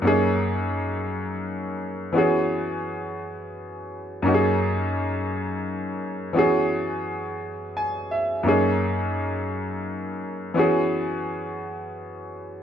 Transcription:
grand piano
0.02 F#2 A#3 C#4
0.06 D#4 G#4
2.13 E3 B3 C#4 F#4
2.18 G#4
4.22 F#2 A#3 C#4
4.26 D#4 F#4
4.34 G#4
6.33 E3 B3 C#4 F#4
6.39 G#4
7.77 G#5
8.11 E5
8.43 F#2 A#3 C#4
8.48 D#4 G#4
10.54 E3 B3 C#4
10.58 F#4 G#4

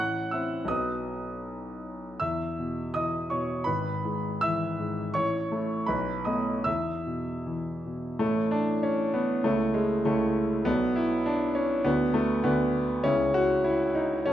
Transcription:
grand piano
Already playing: A1 F#5 F#6
0.31 C4 E4 E5 E6
0.65 B1 F#3 B3 B4 D#6
0.69 D#5
2.20 E2 E5 E6
2.59 B2
2.94 E3 D#5 D#6
3.30 B2 C#5 C#6
3.64 G#1 B4 B5
4.05 G#2
4.41 E3 E5 E6
4.79 G#2
5.14 A1 C#5 C#6
5.52 A3 E4
5.86 B1 B4 B5
6.25 A3 B3 D#5 D#6
6.64 E2 E5 E6
7.06 B2
7.46 E3
7.86 B2
8.19 A1 A3 E4 A4 C#5
8.51 D4
8.83 C#4
9.14 B3
9.44 C#2 A3 E4 A4 C#5
9.74 G#3
10.05 C#2 A3 E4 A4 C#5
10.65 B1 B3 F#4 A4 D5
10.96 E4
11.26 D4
11.55 C#4
11.84 D2 B3 F#4 B4 D5
12.14 A3
12.44 D2 B3 F#4 B4 D5
13.04 C#2 C#4 E4 G#4 E5
13.34 F#4
13.64 E4
13.95 D#4
14.26 A1 C#4 F#4 A4 C#5

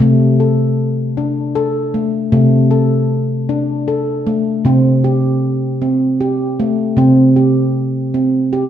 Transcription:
handpan
0.00 C3 A3
0.40 A4
1.17 D4
1.55 A4
1.94 A3
2.32 C3 A3
2.71 A4
3.49 D4
3.88 A4
4.27 A3
4.65 C3 C4
5.04 G4
5.82 C4
6.21 G4
6.60 A3
6.97 C3 C4
7.36 G4
8.14 C4
8.53 G4

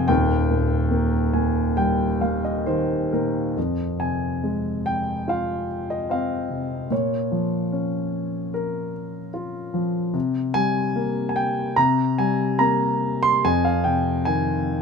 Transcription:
grand piano
Already playing: F1 F2 C3 A#4 F5 G5 G#5
0.08 D#1 D#2 G5
0.50 A#2
0.91 A#3
1.33 A#2 G#5
1.77 G3 G5
2.21 A#2 F5
2.44 D#5
2.66 D#3 C5
3.13 A#2 A#4
3.57 F2
4.00 C3 G#5
4.44 G#3
4.86 G5
5.28 F4 F5
5.90 D#5
6.10 C4 F5
6.50 C3
6.90 A#2 C#5
7.32 F3
7.72 C#4
8.54 A#4
9.34 F4
9.74 F3
10.14 C3
10.54 G3 G#5
10.96 A#3
11.29 G#5
11.36 G5
11.76 C3 A#5
12.18 G3 G#5
12.59 A#3 A#5
13.23 C6
13.44 F2 G#5
13.65 F5
13.84 C3 G5
14.25 D#3 G#5

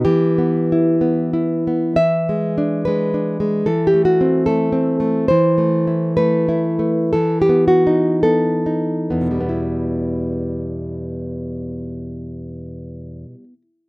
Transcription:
nylon-string guitar
0.05 E3 G4
0.38 B3
0.72 E4
1.01 B3
1.33 E4
1.67 B3
1.96 E3 E5
2.29 G#3
2.58 D4
2.85 G#3 B4
3.14 D4
3.40 G#3
3.66 E3 A4
3.87 G4
3.94 A3
4.05 F#4
4.21 C4
4.46 A3 A4
4.72 C4
5.00 A3
5.28 E3 C5
5.58 A3
5.87 E4
6.17 A3 B4
6.49 E4
6.79 A3
7.13 E3 A4
7.42 G4
7.49 B3
7.68 F#4
7.87 D#4
8.23 B3 A4
8.66 D#4
9.10 E2 B3
9.21 B2
9.31 G3
9.41 B3
9.49 E4

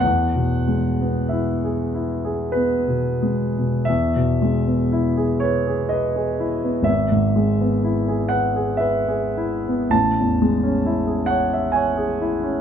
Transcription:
grand piano
0.00 E2 F#5
0.35 B2
0.68 G#3
1.01 B3
1.29 E4 E5
1.64 G#4
1.94 E4
2.24 G#4
2.52 B3 B4
2.88 B2
3.23 G#3
3.58 B2
3.85 E2 E5
4.16 B2
4.42 G#3
4.67 B3
4.92 E4
5.17 G#4
5.40 B4 C#5
5.67 G#4
5.89 B4 D#5
6.16 G#4
6.40 E4
6.64 B3
6.82 G#1 E5
7.12 G#2
7.36 G#3
7.60 B3
7.84 E4
8.08 G#4
8.29 B4 F#5
8.56 G#4
8.77 B4 E5
9.08 G#4
9.37 E4
9.68 B3
9.90 A1 A5
10.20 E2
10.42 G#3
10.63 C#4
10.86 E4
11.07 G#4
11.26 C#5 F#5
11.53 E5
11.72 C#5 G#5
11.97 G#4
12.21 E4
12.43 C#4

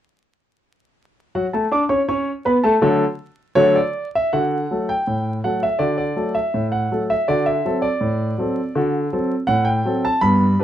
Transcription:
grand piano
1.35 F#3 F#4 F#5
1.54 A3 A4 A5
1.72 D4 D5 D6
1.89 C#4 C#5 C#6
2.08 C#4 C#5 C#6
2.45 B3 B4 B5
2.63 A3 A4 A5
2.81 D3 F#3 A3 A4
3.55 D3 F#3 A3 A4 C#5
3.75 D5
4.15 E5
4.33 D3 F#4 F#5
4.71 F#3 A3 A4
4.89 G5
5.07 A2
5.44 F#3 A3 A4 F#5
5.63 E5
5.79 D3 F#4 D5
5.98 D5
6.16 F#3 A3 A4
6.35 E5
6.54 A2
6.72 F#5
6.92 F#3 A3 A4
7.10 E5
7.28 D3 F#4 D5
7.46 E5
7.65 F#3 C4 A4
7.82 D5
8.01 A2
8.38 F#3 C4 A4
8.76 D3 F#4
9.13 F#3 C4 A4
9.47 A2 F#5
9.65 G5
9.85 F#3 C4 A4
10.05 A5
10.21 G2 B3 B5
10.59 G3 D4 B4

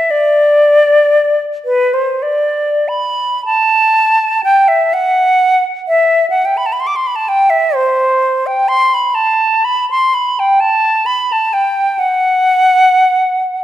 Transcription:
flute
Already playing: E5
0.11 D5
1.65 B4
1.94 C5
2.23 D5
2.88 B5
3.45 A5
4.44 G5
4.68 E5
4.93 F#5
5.88 E5
6.30 F#5
6.45 G5
6.57 B5
6.66 A5
6.73 B5
6.80 C6
6.87 D6
6.96 C6
7.07 B5
7.16 A5
7.29 G5
7.50 E5
7.75 C5
8.47 G5
8.68 C6
8.94 B5
9.15 A5
9.65 B5
9.91 C6
10.14 B5
10.39 G5
10.60 A5
11.06 B5
11.32 A5
11.53 G5
11.99 F#5

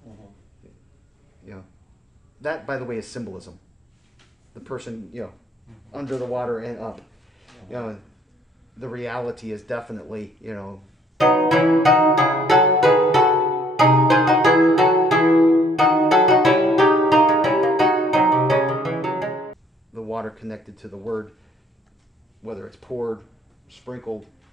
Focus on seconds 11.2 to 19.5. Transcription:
lute
11.20 F#3 B3 D#4
11.51 E3 C#4 E4
11.85 D#3 D#4 F#4
12.17 C#3 E4 G#4
12.50 F#3 F#4 A4
12.83 D#3 G#4 B4
13.14 C#3 F#4 A4
13.79 C3 D#4 G#4
14.10 D#3 G#4 C5
14.27 D#4 F#4
14.44 E3 E4 G#4
14.78 F#3 F#4 A4
15.11 E3 E4 G#4
15.78 D#3 D#4 F#4
16.11 F#3 F#4 A4
16.28 D#4 F#4
16.45 G3 C#4 E4
16.78 G#3 D#4 G4
17.12 A#3 D#4
17.29 G#3
17.44 G3 C#4 E4
17.63 A#3
17.79 G#3 D#4 F#4
18.13 F#3 C4 D#4
18.32 C3
18.50 C#3 G#3 C#4
18.69 D#3
18.85 E3
19.04 F#3
19.22 G#3

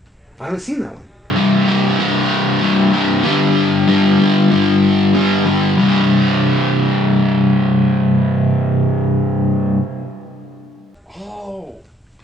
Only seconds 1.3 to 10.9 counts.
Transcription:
overdriven electric guitar
1.36 C2 G2 C3
1.67 C2 G2 C3
1.99 C2 G2 C3
2.62 C2 G2 C3
2.93 C2 G2 C3
3.24 G2 D3 G3
3.87 G2 D3 G3
4.19 G2 D3 G3
4.51 G2 D3 G3
5.13 G2 D3 G3
5.44 G2 D3 G3
5.76 C2 G2
5.80 C3

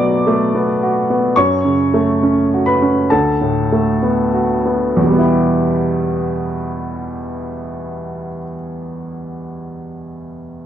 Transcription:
upright piano
Already playing: B2 A3 B3 F#4 D5 D6
0.00 F#3
0.27 A3
0.55 B3
0.83 F#4
1.10 B3
1.36 F#2 C#5 C#6
1.65 C#3
1.94 A3
2.23 C#4
2.54 F#4
2.66 B4 B5
2.82 C#4
3.10 D2 A4 A5
3.41 A2
3.72 A3
4.03 B3
4.34 F#4
4.66 B3
4.97 E2
5.02 B2
5.07 G3
5.13 B3
5.18 E4
5.24 G4

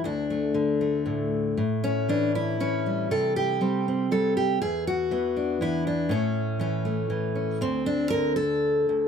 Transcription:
steel-string acoustic guitar
0.04 D2 D4
0.30 A3
0.54 D3
0.81 A3
1.06 A2
1.57 A2
1.84 C#4
2.09 E3 D4
2.35 E4
2.60 E3 C#4
2.86 G3
3.11 C3 A4
3.36 G4
3.61 G3 C4
3.88 C4
4.11 G3 A4
4.37 G4
4.62 E2 G#4
4.87 F#4
5.11 E3 B3
5.37 D4
5.61 E3 E4
5.87 D4
6.09 A2 C#4
6.59 E3 C#4
6.85 A3
7.10 E3
7.35 C#4
7.61 D2 C4
7.86 D4
8.10 D3 A#4
8.36 A4
8.89 D2

